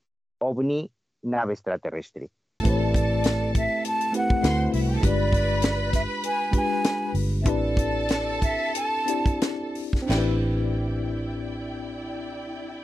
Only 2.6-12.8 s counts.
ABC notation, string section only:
X:1
M:4/4
L:1/16
Q:"Swing 16ths" 1/4=96
K:Am
V:1 name="String section"
[Aa]8- [Aa]2 z2 [cc']3/2 z/2 [Ee]/2 [^F^f]/2 [Gg]/2 [Aa]/2 | [Bb]12- [Bb]2 z2 | [Aa]12- [Aa]2 z2 | [Edg]16 |]